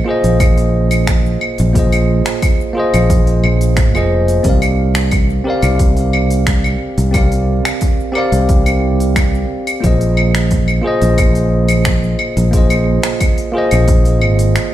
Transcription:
Already playing: A#3 F4 G#4 C5 D#5
0.04 A#3 F4 G#4
0.09 C5 D#5
0.24 A#1, open hi-hat, cabasa
0.40 kick, open hi-hat, cabasa, claves
0.58 open hi-hat, cabasa
0.91 open hi-hat, cabasa, claves
1.07 finger snap, kick, open hi-hat, cabasa
1.26 cabasa
1.41 claves
1.58 A#1, open hi-hat, cabasa
1.73 A#3 F4 G#4, kick, open hi-hat, cabasa
1.78 C5 D#5
1.92 open hi-hat, cabasa, claves
2.26 finger snap, open hi-hat, cabasa
2.42 kick, open hi-hat, cabasa, claves
2.60 cabasa
2.73 A#3 F4 G#4
2.78 C5 D#5
2.94 A#1, open hi-hat, cabasa, claves
3.10 kick, open hi-hat, cabasa
3.27 open hi-hat, cabasa
3.44 A#1, claves
3.61 open hi-hat, cabasa
3.77 finger snap, kick, open hi-hat, cabasa
3.94 F1 A#3 F4 G#4 C5 D#5, cabasa, claves
4.28 open hi-hat, cabasa
4.43 C2 C4 G4 A#4, kick, open hi-hat, cabasa
4.48 D5 F5
4.62 open hi-hat, cabasa, claves
4.95 finger snap, open hi-hat, cabasa
5.11 kick, open hi-hat, cabasa, claves
5.30 cabasa
5.44 C4 G4 A#4
5.49 D5 F5
5.62 C2, open hi-hat, cabasa, claves
5.79 kick, open hi-hat, cabasa
5.97 open hi-hat, cabasa
6.13 claves
6.30 open hi-hat, cabasa
6.47 finger snap, kick, open hi-hat, cabasa
6.64 cabasa, claves
6.98 C2, open hi-hat, cabasa
7.11 C4 G4 A#4, kick, open hi-hat, cabasa, claves
7.16 D5 F5
7.32 open hi-hat, cabasa
7.65 finger snap, open hi-hat, cabasa, claves
7.81 kick, open hi-hat, cabasa
8.00 cabasa
8.12 C4 G4 A#4, claves
8.17 D5 F5
8.32 C2, open hi-hat, cabasa
8.49 kick, open hi-hat, cabasa
8.66 open hi-hat, cabasa, claves
9.00 open hi-hat, cabasa
9.16 finger snap, kick, open hi-hat, cabasa, claves
9.34 cabasa
9.67 open hi-hat, cabasa, claves
9.80 A#1 A#3 F4 G#4, kick, open hi-hat
9.85 C5 D#5, cabasa
10.01 open hi-hat, cabasa
10.17 claves
10.35 finger snap, open hi-hat, cabasa
10.51 kick, open hi-hat, cabasa
10.68 cabasa, claves
10.82 A#3 F4 G#4
10.86 C5 D#5
11.02 A#1, open hi-hat, cabasa
11.18 kick, open hi-hat, cabasa, claves
11.35 open hi-hat, cabasa
11.69 open hi-hat, cabasa, claves
11.85 finger snap, kick, open hi-hat, cabasa
12.03 cabasa
12.19 claves
12.37 A#1, open hi-hat, cabasa
12.51 A#3 F4 G#4, kick, open hi-hat, cabasa
12.56 C5 D#5
12.70 open hi-hat, cabasa, claves
13.03 finger snap, open hi-hat, cabasa
13.20 kick, open hi-hat, cabasa, claves
13.38 open hi-hat, cabasa
13.52 A#3 F4 G#4
13.57 C5 D#5
13.71 A#1, open hi-hat, cabasa, claves
13.88 kick, open hi-hat, cabasa
14.05 open hi-hat, cabasa
14.22 G#1, claves
14.39 open hi-hat, cabasa
14.56 finger snap, open hi-hat, cabasa

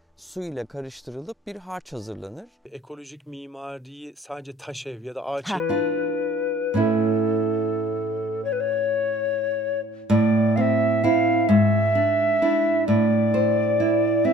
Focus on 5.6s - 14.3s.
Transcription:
Already playing: B4
5.69 D4 F4
6.74 A2 C#4 E4
6.80 A4
8.45 C#5
8.52 B4
8.60 C#5
10.10 A2 D5
10.56 C4 F5
10.61 E5
11.04 C4 E4 F5
11.48 G#2 E5
11.95 D4
12.42 D4 E4
12.87 A2 D5
13.34 C5
13.80 E4
14.25 C4 E5

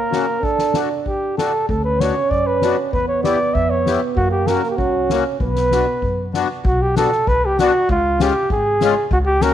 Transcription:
Already playing: A#3 A#4
0.11 C#3 A#3 C#4 F#4, snare
0.42 D4 A4, kick
0.58 snare
0.74 A3 D4 F#4, snare
1.06 G4, kick
1.38 A3 D4 F#4 A4, snare
1.69 D2 C#4 A4, kick
1.84 B4
2.00 B3 D4 F#4 C#5, snare
2.30 F#2 D5, kick
2.46 B4
2.62 B3 D4 F#4, snare
2.93 E2 B3 B4, kick
3.08 C#5
3.24 B3 E4 G4 D5, snare
3.54 F2 E5, kick
3.70 C#5
3.86 B3 E4 G4, snare
4.16 F#2 A#3 F#4, kick
4.31 G4
4.47 A#3 C#4 F#4 A#4, snare
4.63 snare
4.70 G4
4.76 C2 C#4 F#4, kick
5.10 A#3 C#4 F#4, snare
5.40 B1 B3 B4, kick
5.55 snare
5.71 B3 D4 F#4, snare
6.02 F#2, kick
6.34 B3 D4 F#4, snare
6.64 B1 F#4, kick
6.82 G4
6.96 B3 D4 F#4 A4, snare, hi-hat pedal
7.12 snare
7.27 C2 B4, kick
7.45 G4
7.59 B3 D4 F#4, snare, hi-hat pedal
7.89 C#2 F4, kick
8.20 G#3 C#4 F4 G4, snare, hi-hat pedal
8.50 G#1 G#4, kick
8.81 G#3 C#4 F4, snare, hi-hat pedal
9.11 C#2 F#4, kick
9.26 G4
9.41 A#3 C#4 F#4 A#4, snare, hi-hat pedal

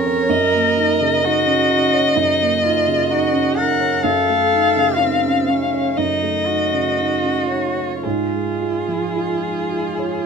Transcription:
Already playing: F2 F3 G#3 C4 C#4 A#4 C#5
0.06 C#5
0.29 F#2 D#5
0.54 A#3
0.77 D#4
1.00 C#3
1.23 D#4 F#4
1.47 C#4
1.70 D#4
1.94 C#5
2.16 F#2 D#4
2.40 A#3
2.63 D#4 F4
2.87 C#3
3.10 D#4 F#4
3.32 C#4
3.56 D#4 A#4 F#5
3.80 C#5
4.04 F#2 A4 F5
4.29 A3
4.52 D#4
4.76 C#3
5.01 C4 D#4
5.25 C#4
5.49 C#4 D#4
5.74 C#5
5.97 F#2 D#4 D#5
6.22 A3
6.46 D#4 F#4
6.73 C#3
6.98 D#4
7.24 C#4
7.49 D#4 C#5
7.78 C#5
8.03 G#2 F4 G#4
8.33 G#3
8.61 F4
8.88 F3
9.16 F4
9.43 D#4
9.71 F4
9.99 C#5

